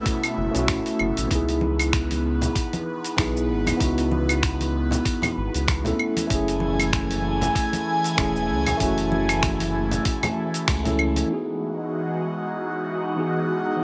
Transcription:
Already playing: B2 A3 C#4 E4 F#4
0.06 kick, open hi-hat, shaker
0.23 open hi-hat, claves, shaker
0.37 F#1
0.51 B1 A3 C#4, open hi-hat
0.55 E4 F#4, shaker
0.68 A1, finger snap, kick, open hi-hat, shaker
0.86 open hi-hat, shaker
0.99 F#1, claves
1.17 A1, open hi-hat, shaker
1.27 C#2 B3 D#4, kick, open hi-hat
1.32 E4 G#4, shaker
1.49 open hi-hat, shaker
1.61 high conga
1.79 open hi-hat, claves, shaker
1.93 finger snap, kick, open hi-hat, shaker
2.11 open hi-hat, high conga, shaker
2.41 open hi-hat, low conga, shaker
2.55 kick, open hi-hat, shaker
2.73 open hi-hat, high conga, shaker
3.04 open hi-hat, shaker
3.16 B1 B3 D#4 E4 G#4, finger snap, kick, open hi-hat, high conga, shaker
3.37 shaker
3.50 G#1
3.67 open hi-hat, high conga, low conga, claves, shaker
3.77 C#2 B3 D#4, kick, open hi-hat
3.81 E4 F#4, shaker
3.98 open hi-hat, shaker
4.11 high conga
4.29 open hi-hat, claves, shaker
4.43 finger snap, kick, open hi-hat, shaker
4.61 open hi-hat, high conga, shaker
4.91 open hi-hat, low conga, shaker
5.05 kick, open hi-hat, shaker
5.22 open hi-hat, high conga, low conga, claves, shaker
5.37 G#1
5.54 C#2, open hi-hat, shaker
5.67 finger snap, kick, open hi-hat, high conga, shaker
5.84 A3 C#4 E4 A4, open hi-hat, low conga, shaker
5.99 E3 A3 G#5, claves
6.17 open hi-hat, high conga, shaker
6.27 F#1 A3 C#4, kick, open hi-hat
6.31 E4 G#4, shaker
6.48 open hi-hat, shaker
6.60 high conga
6.80 open hi-hat, claves, shaker
6.93 finger snap, kick, open hi-hat, shaker
7.10 open hi-hat, high conga, shaker
7.41 open hi-hat, low conga, shaker
7.55 kick, open hi-hat, shaker
7.73 open hi-hat, high conga, shaker
8.04 open hi-hat, shaker
8.17 E1 A3 C#4 E4 G#4, finger snap, kick, open hi-hat, high conga, shaker
8.36 shaker
8.50 C#2
8.66 open hi-hat, high conga, low conga, claves, shaker
8.77 F#1 A3 C#4, kick, open hi-hat, shaker
8.82 E4 F#4
8.98 open hi-hat, shaker
9.12 high conga
9.29 finger snap, open hi-hat, claves, shaker
9.43 finger snap, kick, open hi-hat, shaker
9.60 open hi-hat, high conga, shaker
9.91 open hi-hat, low conga, shaker
10.05 kick, open hi-hat, shaker
10.23 open hi-hat, high conga, low conga, claves, shaker
10.54 open hi-hat, shaker
10.68 C#2, finger snap, kick, open hi-hat, high conga, shaker
10.84 A3 C#4 E4 A4, open hi-hat, low conga, shaker
10.99 claves
11.16 open hi-hat, high conga, shaker
11.26 E3 G#3 B3 D#4
11.30 E3 F#4 G#4
13.16 E3 B3 D#4 F#4 G#4
13.77 E3 B3

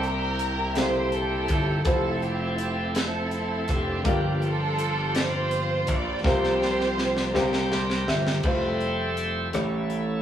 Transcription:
Already playing: C2 C3 G3 A#3 C4 G4 C5 E5
0.03 E4 G4 A#4, closed hi-hat
0.39 closed hi-hat
0.75 C3 A#3 E4 G4 A4 C5, snare, closed hi-hat
1.12 E4 A4, closed hi-hat
1.48 G1, kick, closed hi-hat
1.84 F1 F3 C4 E4 A4 C5, kick, closed hi-hat
2.22 G4, closed hi-hat
2.58 G4, closed hi-hat
2.95 C4 E4 A4, snare, closed hi-hat
3.31 closed hi-hat
3.68 F1 D4 G4, kick, closed hi-hat
3.72 A#3
4.04 G1 G2 F3 A#3 D4 F4 G4 D5, kick, closed hi-hat
4.42 D4 F4 A4, closed hi-hat
4.78 closed hi-hat
5.15 F4 C5, snare, closed hi-hat
5.51 closed hi-hat
5.87 A#1 D5, kick, closed hi-hat
6.24 C2 C3 F3 A#3 C4 F4 G4 C5, kick, snare
6.44 snare
6.62 snare
6.80 snare
6.98 snare
7.17 snare
7.33 C2 C3 G3 A#3 C4 D4 F4 G4 A#4 C5 D5, snare
7.39 C4 G4
7.53 snare
7.71 C6, snare
7.90 snare
8.08 G1 E5, snare
8.27 snare
8.42 F1 G3 A3 C4 E4 F4 A4 C5 E5, kick, crash
8.80 closed hi-hat
9.17 closed hi-hat
9.53 A1 A2 G3 A3 C#4 E4 G4 A4 C#5, cross-stick, closed hi-hat
9.90 closed hi-hat

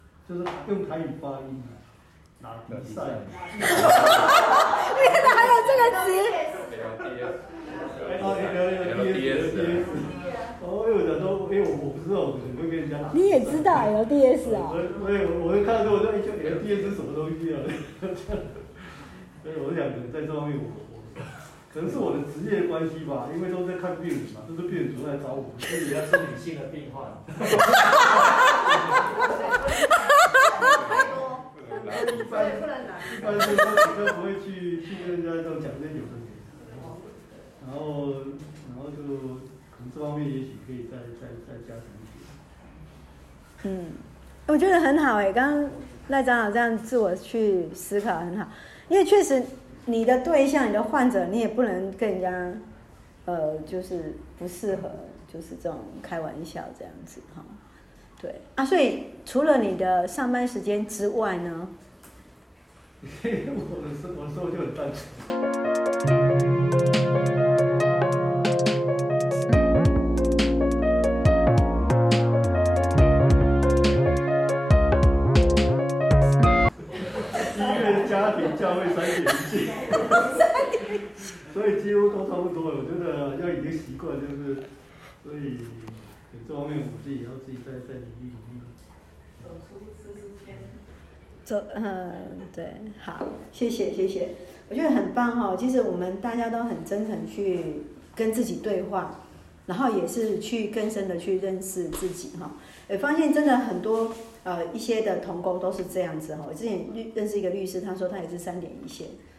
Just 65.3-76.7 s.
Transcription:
Already playing: A#3 C#4 F4
65.42 C#5
65.54 closed hi-hat
65.64 D#5
65.75 closed hi-hat
65.86 C#5, closed hi-hat
65.93 closed hi-hat
66.00 C#3, closed hi-hat
66.07 C3 F3 G#3 F4 D#5, closed hi-hat
66.29 C#5
66.40 closed hi-hat
66.72 C5, closed hi-hat
66.79 closed hi-hat
66.86 closed hi-hat
66.93 snare, closed hi-hat
67.15 C#5
67.26 closed hi-hat
67.37 D#5
67.58 C#5, closed hi-hat
67.80 D#5, closed hi-hat
68.02 C#5, cross-stick
68.12 closed hi-hat
68.45 C5, cross-stick, snare, closed hi-hat
68.52 closed hi-hat
68.59 closed hi-hat
68.66 snare, closed hi-hat
68.88 C#5
68.99 closed hi-hat
69.10 D#5
69.20 closed hi-hat
69.31 C#5, open hi-hat
69.42 closed hi-hat
69.49 A#1 A#3 C#4 F4 D#5, kick, closed hi-hat
69.56 C#4
69.74 F3 C#5
69.85 A#1, kick, closed hi-hat
69.96 A#1
70.17 C5, closed hi-hat
70.25 closed hi-hat
70.32 closed hi-hat
70.39 snare, closed hi-hat
70.61 C#5
70.72 closed hi-hat
70.82 D#5
71.04 C#5, closed hi-hat
71.25 A#1 D#5, kick, closed hi-hat
71.47 A#2 C#5
71.58 A#1, kick, closed hi-hat
71.79 C#2
71.90 A#2 C5, cross-stick, closed hi-hat
72.11 snare, closed hi-hat
72.33 C#5
72.44 F2, closed hi-hat
72.55 D#5
72.66 closed hi-hat
72.76 C#5, closed hi-hat
72.84 closed hi-hat
72.91 C#3, closed hi-hat
72.98 C#2 C#3 C#4 F4 D#5, kick, closed hi-hat
73.19 C#3 C#5
73.30 C#2, kick, closed hi-hat
73.41 C#2
73.63 C5, closed hi-hat
73.70 closed hi-hat
73.77 closed hi-hat
73.84 snare, closed hi-hat
73.95 C#3
74.06 C#2 C#5
74.17 closed hi-hat
74.28 D#5
74.49 C#5, closed hi-hat
74.71 C#2 D#5, kick, closed hi-hat
74.92 C#2 C#5, cross-stick
75.03 C#2, kick, closed hi-hat
75.25 C#3
75.35 C#2 C5, kick, cross-stick, snare, closed hi-hat
75.43 closed hi-hat
75.50 closed hi-hat
75.57 snare, closed hi-hat
75.68 C#3
75.79 C#5
75.90 closed hi-hat
76.00 D#5
76.11 C#3, kick, closed hi-hat
76.22 C#5, open hi-hat
76.33 closed hi-hat
76.40 A#1 A#3 C#4 F4 F5 D#6, kick, closed hi-hat, impact
76.46 C#5
76.65 F3 C#6

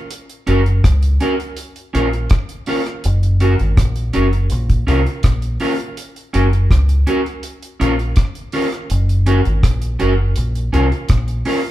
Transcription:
0.11 closed hi-hat
0.30 closed hi-hat
0.47 F#1 C#4 F#4 A#4, closed hi-hat
0.66 closed hi-hat
0.84 C#2, kick, cross-stick, closed hi-hat
1.03 closed hi-hat
1.20 C#4 F#4 A#4, closed hi-hat
1.40 closed hi-hat
1.57 closed hi-hat
1.76 closed hi-hat
1.94 A#1 C#4 F4 A#4, cross-stick, closed hi-hat
2.13 closed hi-hat
2.30 kick, cross-stick, closed hi-hat
2.49 closed hi-hat
2.66 C#4 F4 A#4, open hi-hat
2.86 cross-stick, closed hi-hat
3.04 F#1, closed hi-hat
3.23 closed hi-hat
3.40 C#4 F#4 A#4, closed hi-hat
3.59 G#1, closed hi-hat
3.77 A#1, kick, cross-stick, closed hi-hat
3.96 closed hi-hat
4.13 F#1 C#4 F#4 A#4, closed hi-hat
4.33 closed hi-hat
4.50 A#1, closed hi-hat
4.69 kick, closed hi-hat
4.87 C2 C#4 F4 A#4, cross-stick, closed hi-hat
5.06 closed hi-hat
5.23 A#1, kick, cross-stick, closed hi-hat
5.42 closed hi-hat
5.60 C#4 F4 A#4, open hi-hat
5.80 closed hi-hat
5.97 closed hi-hat
6.16 closed hi-hat
6.33 F#1 C#4 F#4 A#4, closed hi-hat
6.53 closed hi-hat
6.71 C#2, kick, cross-stick, closed hi-hat
6.89 closed hi-hat
7.07 C#4 F#4 A#4, closed hi-hat
7.26 closed hi-hat
7.43 closed hi-hat
7.63 closed hi-hat
7.80 A#1 C#4 F4 A#4, cross-stick, closed hi-hat
7.99 closed hi-hat
8.16 kick, cross-stick, closed hi-hat
8.35 closed hi-hat
8.52 C#4 F4 A#4, open hi-hat
8.72 cross-stick, closed hi-hat
8.90 F#1, closed hi-hat
9.09 closed hi-hat
9.26 C#4 F#4 A#4, closed hi-hat
9.45 G#1, closed hi-hat
9.63 A#1, kick, cross-stick, closed hi-hat
9.82 closed hi-hat
9.99 F#1 C#4 F#4 A#4, closed hi-hat
10.36 A#1, closed hi-hat
10.55 closed hi-hat
10.73 C2 C#4 F4 A#4, cross-stick, closed hi-hat
10.92 closed hi-hat
11.09 A#1, kick, cross-stick, closed hi-hat
11.28 closed hi-hat
11.45 C#4 F4 A#4, open hi-hat

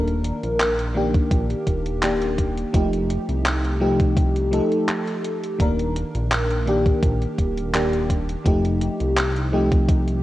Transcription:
Already playing: D#1 D#3 A#3 D4 A#4
0.08 closed hi-hat
0.24 closed hi-hat
0.43 A#1, closed hi-hat
0.60 clap, closed hi-hat
0.79 closed hi-hat
0.94 D#3 A#3 D4 G4
1.14 kick, closed hi-hat
1.31 A#1, kick, closed hi-hat
1.50 closed hi-hat
1.67 D#1, kick, closed hi-hat
1.86 closed hi-hat
2.02 D#3 A#3 D4 G4, clap, closed hi-hat
2.22 closed hi-hat
2.38 kick, closed hi-hat
2.57 closed hi-hat
2.73 F1 F3 A3 D#4 G4, kick, closed hi-hat
2.93 closed hi-hat
3.10 closed hi-hat
3.29 C2, closed hi-hat
3.46 clap, closed hi-hat
3.65 closed hi-hat
3.80 F3 A3 D#4 G4
4.00 kick, closed hi-hat
4.17 kick, closed hi-hat
4.36 closed hi-hat
4.51 F3 A3 D#4 A4, closed hi-hat
4.72 closed hi-hat
4.89 clap, closed hi-hat
5.08 closed hi-hat
5.24 closed hi-hat
5.43 closed hi-hat
5.58 D#1 D#3 A#3 D4 A#4, kick, closed hi-hat
5.79 closed hi-hat
5.96 closed hi-hat
6.14 A#1, closed hi-hat
6.32 clap, closed hi-hat
6.51 closed hi-hat
6.66 D#3 A#3 D4 G4, closed hi-hat
6.86 kick, closed hi-hat
7.03 A#1, kick, closed hi-hat
7.22 closed hi-hat
7.38 D#1, kick, closed hi-hat
7.58 closed hi-hat
7.73 D#3 A#3 D4 G4, clap, closed hi-hat
7.93 closed hi-hat
8.10 kick, closed hi-hat
8.29 closed hi-hat
8.44 F1 F3 A3 D#4 G4, kick, closed hi-hat
8.65 closed hi-hat
8.81 closed hi-hat
9.00 C2, closed hi-hat
9.17 clap, closed hi-hat
9.36 closed hi-hat
9.52 F3 A3 D#4 G4
9.72 kick, closed hi-hat
9.88 kick, closed hi-hat
10.08 closed hi-hat

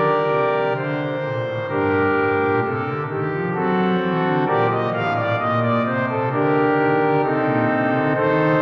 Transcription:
Already playing: D3 G4 A#4 D5
0.29 C3
0.76 D3 C5
1.22 A#2
1.46 A2
1.69 G2 D4 G4 A#4
2.15 A2
2.41 A#2
2.64 C3 A4
2.86 D3
3.09 D#3 G4
3.34 F3
3.54 F#3 C4 F#4 A4
4.01 E3
4.25 D3
4.47 A#2 G4 A#4 D5
4.71 D#5
4.94 A2 F5
5.16 D5
5.40 A#2 D#5
5.63 D5
5.86 C3 C5
6.10 A4
6.32 D3 D4 G4 A#4
6.78 D#3
7.00 D3
7.23 C3 C4 D#4 A4
7.46 A#2
7.70 C3
7.93 D3
8.15 D#3 D#4 A4 C5

